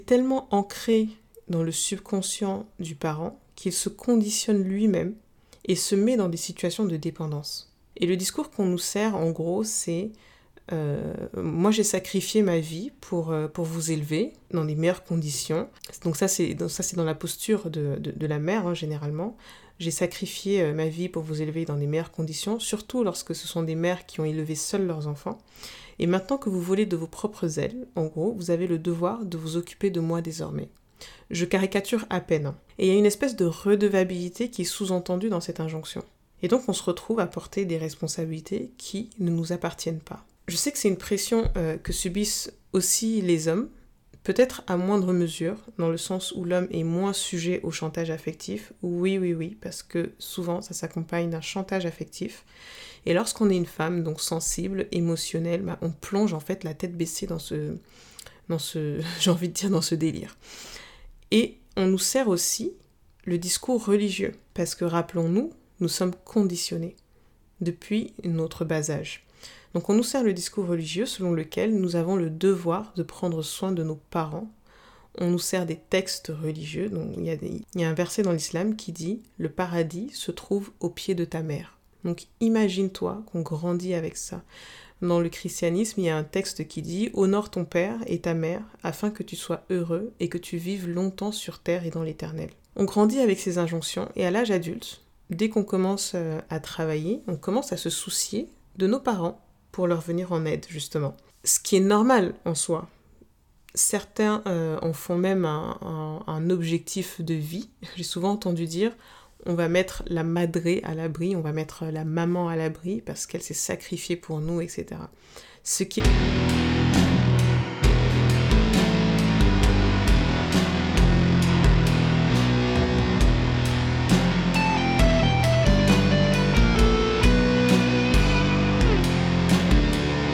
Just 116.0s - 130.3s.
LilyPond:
<<
  \new Staff \with { instrumentName = "Lead electric guitar" } { \time 4/4 \key e \minor \tempo 4 = 67 r1 | r1 | r4. a''16 g''16 e''16 g''16 e''16 d''16 b'16 d''16 b'16 ais'16 | a'8 b'2 r4. | }
  \new Staff \with { instrumentName = "Tonewheel organ" } { \time 4/4 \key e \minor <e fis'>2~ <e fis'>8. <a b'>4 fis''16~ | fis''2. b4 | <e fis'>4 <f g'>4 <e fis'>8. <g a'>4 fis''16~ | fis''8 b'4 e8. <f g'>4 <e fis'>8. | }
  \new Staff \with { instrumentName = "Tonewheel organ" } { \time 4/4 \key e \minor b2~ b8. e'4~ e'16~ | e'2. fis'4 | b4 c'4 b8. d'4 b16~ | b4. b8. c'4 b8. | }
  \new Staff \with { instrumentName = "Distorted electric guitar" } { \clef bass \time 4/4 \key e \minor <e, b, e>4 <f, c>16 <e, b,>8 r16 <e, b, e>8. <a, e a>4 <g, d g>16~ | <g, d g>8 <e, b, e>4 <f, c f>8. <e, b, e>8. <b, fis b>4 | <e, b, e>4 <f, c f>4 <e, b,>16 <e, b,>8 <g, d g>4 <ais, eis ais>16~ | <ais, eis ais>8 <b, fis b>4 <g, d g>8. <f, c f>4 <d a d'>8. | }
  \new Staff \with { instrumentName = "Distorted electric guitar" } { \clef bass \time 4/4 \key e \minor <e, b, e>4 <f, c>16 <e, b,>8 r16 <e, b, e>8. <a, e a>4 <g, d g>16~ | <g, d g>8 <e, b, e>4 <f, c f>8. <e, b, e>8. <b, fis b>4 | <e, b, e>4 <f, c f>4 <e, b,>16 <e, b,>8 <g, d g>4 <ais, eis ais>16~ | <ais, eis ais>8 <b, fis b>4 <g, d g>8. <f, c f>4 <d a d'>8. | }
  \new Staff \with { instrumentName = "Fingered electric bass" } { \clef bass \time 4/4 \key e \minor e,,4 f,,16 e,,8 r16 e,,8. a,,4 g,,16~ | g,,8 e,,4 f,,8. e,,8. b,,4 | e,,4 f,,4 e,,16 e,,8 g,,4 ais,,16~ | ais,,8 b,,4 g,,8. f,,4 d,8. | }
  \new DrumStaff \with { instrumentName = "Drums" } \drummode { \time 4/4 <bd cymr>8 cymr8 <cymr sn>8 cymr8 <bd cymr>16 sn16 cymr16 bd16 <cymr sn>8 cymr16 bd16 | <bd cymr>8 <bd cymr>8 <cymr sn>8 <bd cymr>8 cymr16 bd16 cymr8 sn8 toml16 tomfh16 | <bd cymr>8 cymr8 <cymr sn>8 cymr8 <bd cymr>8 cymr16 <bd sn>16 <cymr sn>8 cymr16 bd16 | <bd cymr>8 <bd cymr>8 <cymr sn>8 <cymc bd>8 r16 bd16 cymr8 <cymr sn>16 bd16 cymr8 | }
>>